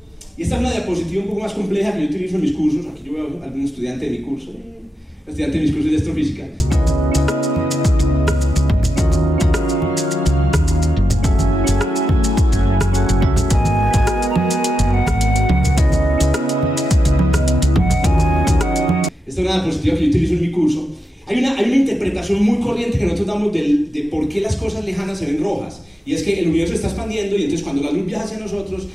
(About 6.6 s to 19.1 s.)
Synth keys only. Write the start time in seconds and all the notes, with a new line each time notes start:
Already playing: B3 F#4 G#4 A#4 D#5
6.70 C#4 E4 G#4 B4 D#5
7.11 C#4 E4 G#4
7.16 B4 D#5
8.96 C#4 F4 F#4 A#4 D#5
9.38 C#4 F4 F#4
9.43 A#4 D#5
11.23 C#4 F#4 G#4 A4 E5
11.64 C#4 F#4 G#4
11.69 A4 E5
12.93 C#4 F#4 G#4 A4 F#5
13.21 C#4 F#4 G#4 A4 E5
13.49 B3 F#4 G#4 A#4 D#5
13.91 B3 F#4 G#4
13.95 A#4 D#5
15.76 C#4 E4 G#4 B4 D#5
16.18 C#4 E4 G#4
16.22 B4 D#5
18.03 C#4 F4 F#4 A#4 D#5
18.45 C#4 D#4 F#4
18.49 A#4 D#5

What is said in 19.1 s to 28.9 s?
Esta es una diapositiva que yo utilizo en mi curso. Hay una, hay una interpretación muy corriente que nosotros damos del- de por qué las cosas lejanas se ven rojas. Y es que el universo está expandiendo y entonces cuando la luz viaja hacia nosotros,